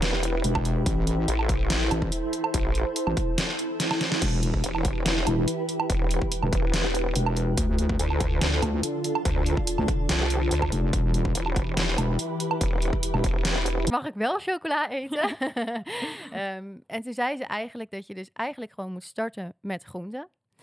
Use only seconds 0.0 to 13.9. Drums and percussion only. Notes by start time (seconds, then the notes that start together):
0.02 snare, closed hi-hat
0.23 closed hi-hat
0.44 closed hi-hat
0.55 kick, low woodblock
0.65 closed hi-hat
0.86 kick, closed hi-hat
1.07 closed hi-hat
1.28 closed hi-hat
1.39 low woodblock
1.49 kick, closed hi-hat
1.70 snare, closed hi-hat
1.91 closed hi-hat, low woodblock
2.02 kick
2.12 closed hi-hat
2.33 closed hi-hat
2.44 low woodblock
2.54 kick, closed hi-hat
2.75 closed hi-hat
2.96 closed hi-hat
3.07 low woodblock
3.17 kick, closed hi-hat
3.38 snare, closed hi-hat
3.59 closed hi-hat
3.80 snare, closed hi-hat
3.91 snare, low woodblock
4.01 snare, closed hi-hat
4.12 snare
4.22 kick, closed hi-hat, crash
4.43 closed hi-hat
4.54 kick
4.64 closed hi-hat
4.75 low woodblock
4.85 kick, closed hi-hat
5.06 snare, closed hi-hat
5.27 closed hi-hat, low woodblock
5.48 closed hi-hat
5.69 closed hi-hat
5.80 low woodblock
5.90 kick, closed hi-hat
6.11 closed hi-hat
6.22 kick
6.32 closed hi-hat
6.43 low woodblock
6.53 kick, closed hi-hat
6.74 snare, closed hi-hat
6.95 closed hi-hat
7.16 closed hi-hat
7.26 low woodblock
7.37 closed hi-hat
7.58 kick, closed hi-hat
7.78 closed hi-hat
7.89 kick
7.99 closed hi-hat
8.10 low woodblock
8.20 kick, closed hi-hat
8.41 snare, closed hi-hat
8.62 closed hi-hat, low woodblock
8.83 closed hi-hat
9.04 closed hi-hat
9.15 low woodblock
9.25 kick, closed hi-hat
9.46 closed hi-hat
9.57 kick
9.67 closed hi-hat
9.78 low woodblock
9.88 kick, closed hi-hat
10.09 snare, closed hi-hat
10.30 closed hi-hat
10.51 closed hi-hat
10.62 kick, low woodblock
10.72 closed hi-hat
10.93 kick, closed hi-hat
11.14 closed hi-hat
11.25 kick
11.35 closed hi-hat
11.46 low woodblock
11.56 kick, closed hi-hat
11.77 snare, closed hi-hat
11.98 closed hi-hat, low woodblock
12.19 closed hi-hat
12.40 closed hi-hat
12.51 low woodblock
12.61 kick, closed hi-hat
12.82 closed hi-hat
12.93 kick
13.03 closed hi-hat
13.14 low woodblock
13.24 kick, closed hi-hat
13.45 snare, closed hi-hat
13.66 closed hi-hat
13.87 closed hi-hat